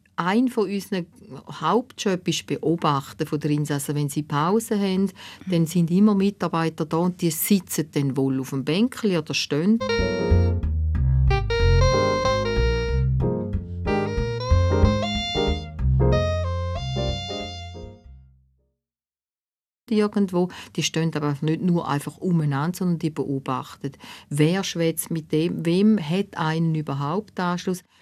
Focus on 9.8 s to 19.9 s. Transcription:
Already playing: upright bass G#2
9.89 soprano saxophone A#4
9.98 upright bass G2, grand piano F#3 B3 E4 A4 C#5
10.19 grand piano F3 A#3 D#4 G#4 C5
10.30 upright bass F2
10.63 upright bass D#2
10.95 upright bass C2
11.27 upright bass G#1, soprano saxophone G4
11.50 soprano saxophone A#4
11.60 upright bass F1
11.81 soprano saxophone C5
11.92 upright bass G1, grand piano D#3 G#3 D4 G4 A#4
12.24 upright bass G#1, soprano saxophone C5
12.45 soprano saxophone A#4
12.56 upright bass A#1
12.88 upright bass C2
13.20 upright bass G2, grand piano F3 A#3 D#4 G#4 C5
13.53 upright bass F2
13.85 upright bass G#2, grand piano D#3 G#3 D4 G4 A#4, soprano saxophone G4
14.07 soprano saxophone A#4
14.17 upright bass A#2
14.40 soprano saxophone C5
14.50 upright bass F2
14.70 grand piano D#3 G#3 D4 G4 A#4
14.83 upright bass G#2, soprano saxophone C5
15.04 soprano saxophone F5
15.15 upright bass E2
15.35 grand piano D#3 G#3 D4 G4 A#4, muted upright bass stroke
15.47 upright bass D#2
15.79 upright bass C2
15.99 grand piano F3 A#3 D#4 G#4 C5
16.11 upright bass F2, soprano saxophone D#5
16.44 soprano saxophone C5
16.76 upright bass C2, soprano saxophone F5
16.96 grand piano G3 C4 F4 A#4 D5
17.08 upright bass F#2
17.28 grand piano G#3 D4 G4 C5 D#5
17.40 upright bass F2
17.74 grand piano F3 A#3 D#4 G#4 C5
17.82 upright bass G2
17.93 upright bass F#2
18.04 upright bass C2
18.57 grand piano F3 A#3 D#4 G#4 D5

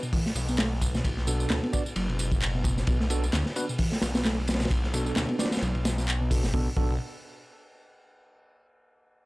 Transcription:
0.03 reed electric piano B2, tambourine
0.13 reed electric piano E3, kick, open hi-hat, tambourine
0.26 reed electric piano A3, snare
0.35 detuned saw bass B1, ride, tambourine
0.48 reed electric piano B3, tambourine
0.58 reed electric piano A3, snare, clap, ride, tambourine
0.81 kick, ride, tambourine
0.94 reed electric piano B2, snare, tambourine
1.04 detuned saw bass B1, kick, ride, tambourine
1.17 snare
1.27 reed electric piano B2, tine electric piano B3 D4 F#4 A4, ride, tambourine
1.40 tambourine
1.50 detuned saw bass D2, snare, clap, ride, tambourine
1.63 reed electric piano B3, ride
1.73 tine electric piano B3 D4 F#4 D5, kick, ride, tambourine
1.86 tambourine
1.96 detuned saw bass F#1, reed electric piano F#3, ride, tambourine
2.09 reed electric piano B2, ride
2.19 ride, tambourine
2.32 kick, tambourine
2.42 clap, ride, tambourine
2.55 reed electric piano B2
2.64 kick, ride, tambourine
2.78 snare, tambourine
2.87 detuned saw bass B1, reed electric piano B2, kick, ride, tambourine
3.00 reed electric piano A3, snare
3.10 tine electric piano B3 D4 F#4 A4, ride, tambourine
3.24 ride, tambourine
3.33 detuned saw bass D2, reed electric piano D3, snare, clap, ride, tambourine
3.46 snare
3.56 tine electric piano B3 D4 F#4 B4, ride, tambourine
3.69 reed electric piano B2, tambourine
3.79 reed electric piano E3, kick, open hi-hat, tambourine
3.91 reed electric piano A3, snare
4.02 detuned saw bass B1, snare, ride, tambourine
4.15 reed electric piano B3, snare, ride, tambourine
4.25 reed electric piano A3, snare, clap, ride, tambourine
4.47 snare, ride, tambourine
4.54 snare, ride
4.60 reed electric piano B2, snare, ride, tambourine
4.65 snare, ride
4.70 detuned saw bass B1, kick, ride, tambourine
4.84 snare
4.94 reed electric piano B2, tine electric piano B3 D4 F#4 A4, ride, tambourine
5.06 tambourine
5.16 detuned saw bass D2, snare, clap, ride, tambourine
5.29 reed electric piano B3, ride
5.39 tine electric piano B3 D4 F#4 D5, snare, ride, tambourine
5.45 snare, ride
5.51 snare, ride, tambourine
5.57 snare, ride
5.62 detuned saw bass B1, reed electric piano F#3, ride, tambourine
5.75 reed electric piano B2, ride
5.85 snare, ride, tambourine
5.98 snare, tambourine
6.08 clap, ride, tambourine
6.21 reed electric piano B2
6.31 tine electric piano B3 D4 F#4 A4, kick, open hi-hat, tambourine
6.44 detuned saw bass F#1, snare, tambourine
6.54 detuned saw bass B1, reed electric piano B2, tine electric piano B3 D4 F#4 A4, kick
6.77 detuned saw bass B1, reed electric piano B2, tine electric piano B3 D4 F#4 A4, kick

